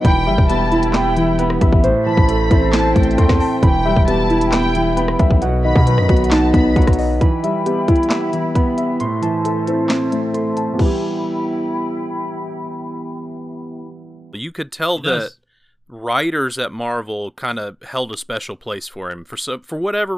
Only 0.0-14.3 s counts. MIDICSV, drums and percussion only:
0, 0, Header, 1, 2, 480
1, 0, Start_track
1, 0, Key_signature, 1, "minor"
1, 0, Tempo, 447761
1, 49, Time_signature, 4, 2, 24, 8
1, 15363, End_track
2, 0, Start_track
2, 0, Title_t, "Drums"
2, 49, Note_on_c, 9, 36, 121
2, 49, Note_on_c, 9, 42, 79
2, 156, Note_off_c, 9, 36, 0
2, 156, Note_off_c, 9, 42, 0
2, 410, Note_on_c, 9, 36, 106
2, 517, Note_off_c, 9, 36, 0
2, 531, Note_on_c, 9, 42, 98
2, 639, Note_off_c, 9, 42, 0
2, 769, Note_on_c, 9, 42, 45
2, 876, Note_off_c, 9, 42, 0
2, 889, Note_on_c, 9, 42, 75
2, 996, Note_off_c, 9, 42, 0
2, 1006, Note_on_c, 9, 39, 93
2, 1009, Note_on_c, 9, 42, 83
2, 1010, Note_on_c, 9, 38, 113
2, 1113, Note_off_c, 9, 39, 0
2, 1116, Note_off_c, 9, 42, 0
2, 1117, Note_off_c, 9, 38, 0
2, 1251, Note_on_c, 9, 42, 71
2, 1358, Note_off_c, 9, 42, 0
2, 1490, Note_on_c, 9, 42, 83
2, 1597, Note_off_c, 9, 42, 0
2, 1610, Note_on_c, 9, 37, 92
2, 1717, Note_off_c, 9, 37, 0
2, 1729, Note_on_c, 9, 42, 77
2, 1730, Note_on_c, 9, 36, 94
2, 1836, Note_off_c, 9, 42, 0
2, 1837, Note_off_c, 9, 36, 0
2, 1849, Note_on_c, 9, 36, 100
2, 1956, Note_off_c, 9, 36, 0
2, 1969, Note_on_c, 9, 42, 79
2, 2076, Note_off_c, 9, 42, 0
2, 2330, Note_on_c, 9, 36, 102
2, 2438, Note_off_c, 9, 36, 0
2, 2452, Note_on_c, 9, 42, 102
2, 2559, Note_off_c, 9, 42, 0
2, 2689, Note_on_c, 9, 42, 73
2, 2690, Note_on_c, 9, 36, 105
2, 2796, Note_off_c, 9, 42, 0
2, 2797, Note_off_c, 9, 36, 0
2, 2926, Note_on_c, 9, 39, 89
2, 2929, Note_on_c, 9, 42, 80
2, 2930, Note_on_c, 9, 38, 118
2, 3033, Note_off_c, 9, 39, 0
2, 3037, Note_off_c, 9, 38, 0
2, 3037, Note_off_c, 9, 42, 0
2, 3169, Note_on_c, 9, 36, 89
2, 3169, Note_on_c, 9, 42, 69
2, 3249, Note_off_c, 9, 42, 0
2, 3249, Note_on_c, 9, 42, 57
2, 3276, Note_off_c, 9, 36, 0
2, 3329, Note_off_c, 9, 42, 0
2, 3329, Note_on_c, 9, 42, 42
2, 3409, Note_off_c, 9, 42, 0
2, 3409, Note_on_c, 9, 36, 101
2, 3409, Note_on_c, 9, 42, 84
2, 3516, Note_off_c, 9, 36, 0
2, 3517, Note_off_c, 9, 42, 0
2, 3529, Note_on_c, 9, 36, 96
2, 3529, Note_on_c, 9, 37, 95
2, 3529, Note_on_c, 9, 38, 68
2, 3636, Note_off_c, 9, 36, 0
2, 3636, Note_off_c, 9, 37, 0
2, 3636, Note_off_c, 9, 38, 0
2, 3649, Note_on_c, 9, 46, 53
2, 3756, Note_off_c, 9, 46, 0
2, 3889, Note_on_c, 9, 36, 127
2, 3889, Note_on_c, 9, 42, 78
2, 3996, Note_off_c, 9, 36, 0
2, 3996, Note_off_c, 9, 42, 0
2, 4250, Note_on_c, 9, 36, 105
2, 4358, Note_off_c, 9, 36, 0
2, 4371, Note_on_c, 9, 42, 104
2, 4479, Note_off_c, 9, 42, 0
2, 4609, Note_on_c, 9, 42, 45
2, 4716, Note_off_c, 9, 42, 0
2, 4729, Note_on_c, 9, 42, 75
2, 4836, Note_off_c, 9, 42, 0
2, 4845, Note_on_c, 9, 39, 87
2, 4849, Note_on_c, 9, 38, 114
2, 4849, Note_on_c, 9, 42, 83
2, 4953, Note_off_c, 9, 39, 0
2, 4956, Note_off_c, 9, 42, 0
2, 4957, Note_off_c, 9, 38, 0
2, 5091, Note_on_c, 9, 42, 71
2, 5198, Note_off_c, 9, 42, 0
2, 5330, Note_on_c, 9, 42, 83
2, 5437, Note_off_c, 9, 42, 0
2, 5449, Note_on_c, 9, 37, 94
2, 5556, Note_off_c, 9, 37, 0
2, 5568, Note_on_c, 9, 42, 75
2, 5569, Note_on_c, 9, 36, 97
2, 5676, Note_off_c, 9, 42, 0
2, 5677, Note_off_c, 9, 36, 0
2, 5689, Note_on_c, 9, 36, 100
2, 5796, Note_off_c, 9, 36, 0
2, 5809, Note_on_c, 9, 42, 79
2, 5916, Note_off_c, 9, 42, 0
2, 6170, Note_on_c, 9, 36, 105
2, 6277, Note_off_c, 9, 36, 0
2, 6291, Note_on_c, 9, 42, 100
2, 6398, Note_off_c, 9, 42, 0
2, 6410, Note_on_c, 9, 37, 73
2, 6517, Note_off_c, 9, 37, 0
2, 6529, Note_on_c, 9, 36, 104
2, 6529, Note_on_c, 9, 42, 60
2, 6609, Note_off_c, 9, 42, 0
2, 6609, Note_on_c, 9, 42, 63
2, 6637, Note_off_c, 9, 36, 0
2, 6689, Note_off_c, 9, 42, 0
2, 6689, Note_on_c, 9, 42, 62
2, 6766, Note_on_c, 9, 39, 92
2, 6769, Note_off_c, 9, 42, 0
2, 6769, Note_on_c, 9, 42, 80
2, 6770, Note_on_c, 9, 38, 114
2, 6873, Note_off_c, 9, 39, 0
2, 6876, Note_off_c, 9, 42, 0
2, 6877, Note_off_c, 9, 38, 0
2, 7009, Note_on_c, 9, 36, 91
2, 7011, Note_on_c, 9, 42, 71
2, 7116, Note_off_c, 9, 36, 0
2, 7118, Note_off_c, 9, 42, 0
2, 7249, Note_on_c, 9, 36, 102
2, 7249, Note_on_c, 9, 42, 49
2, 7310, Note_off_c, 9, 42, 0
2, 7310, Note_on_c, 9, 42, 62
2, 7356, Note_off_c, 9, 36, 0
2, 7369, Note_on_c, 9, 36, 98
2, 7370, Note_off_c, 9, 42, 0
2, 7370, Note_on_c, 9, 37, 93
2, 7370, Note_on_c, 9, 42, 74
2, 7429, Note_off_c, 9, 42, 0
2, 7429, Note_on_c, 9, 42, 86
2, 7476, Note_off_c, 9, 36, 0
2, 7477, Note_off_c, 9, 37, 0
2, 7489, Note_on_c, 9, 46, 54
2, 7536, Note_off_c, 9, 42, 0
2, 7596, Note_off_c, 9, 46, 0
2, 7729, Note_on_c, 9, 36, 117
2, 7729, Note_on_c, 9, 42, 76
2, 7836, Note_off_c, 9, 42, 0
2, 7837, Note_off_c, 9, 36, 0
2, 7971, Note_on_c, 9, 42, 77
2, 8079, Note_off_c, 9, 42, 0
2, 8212, Note_on_c, 9, 42, 89
2, 8319, Note_off_c, 9, 42, 0
2, 8449, Note_on_c, 9, 42, 60
2, 8450, Note_on_c, 9, 36, 102
2, 8529, Note_off_c, 9, 42, 0
2, 8529, Note_on_c, 9, 42, 58
2, 8557, Note_off_c, 9, 36, 0
2, 8609, Note_off_c, 9, 42, 0
2, 8609, Note_on_c, 9, 42, 61
2, 8686, Note_on_c, 9, 39, 88
2, 8689, Note_off_c, 9, 42, 0
2, 8689, Note_on_c, 9, 42, 77
2, 8690, Note_on_c, 9, 38, 111
2, 8793, Note_off_c, 9, 39, 0
2, 8797, Note_off_c, 9, 38, 0
2, 8797, Note_off_c, 9, 42, 0
2, 8931, Note_on_c, 9, 42, 68
2, 9038, Note_off_c, 9, 42, 0
2, 9169, Note_on_c, 9, 36, 94
2, 9170, Note_on_c, 9, 42, 84
2, 9276, Note_off_c, 9, 36, 0
2, 9277, Note_off_c, 9, 42, 0
2, 9409, Note_on_c, 9, 42, 70
2, 9516, Note_off_c, 9, 42, 0
2, 9649, Note_on_c, 9, 42, 74
2, 9756, Note_off_c, 9, 42, 0
2, 9891, Note_on_c, 9, 42, 76
2, 9999, Note_off_c, 9, 42, 0
2, 10131, Note_on_c, 9, 42, 88
2, 10238, Note_off_c, 9, 42, 0
2, 10369, Note_on_c, 9, 42, 69
2, 10476, Note_off_c, 9, 42, 0
2, 10606, Note_on_c, 9, 39, 83
2, 10609, Note_on_c, 9, 38, 109
2, 10609, Note_on_c, 9, 42, 78
2, 10713, Note_off_c, 9, 39, 0
2, 10716, Note_off_c, 9, 42, 0
2, 10717, Note_off_c, 9, 38, 0
2, 10851, Note_on_c, 9, 42, 74
2, 10958, Note_off_c, 9, 42, 0
2, 11090, Note_on_c, 9, 42, 81
2, 11197, Note_off_c, 9, 42, 0
2, 11329, Note_on_c, 9, 42, 66
2, 11436, Note_off_c, 9, 42, 0
2, 11569, Note_on_c, 9, 36, 104
2, 11569, Note_on_c, 9, 49, 87
2, 11676, Note_off_c, 9, 49, 0
2, 11677, Note_off_c, 9, 36, 0
2, 15363, End_track
0, 0, End_of_file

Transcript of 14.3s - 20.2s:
You could tell He that does. Writers at Marvel kind of held a special place for him for so, for whatever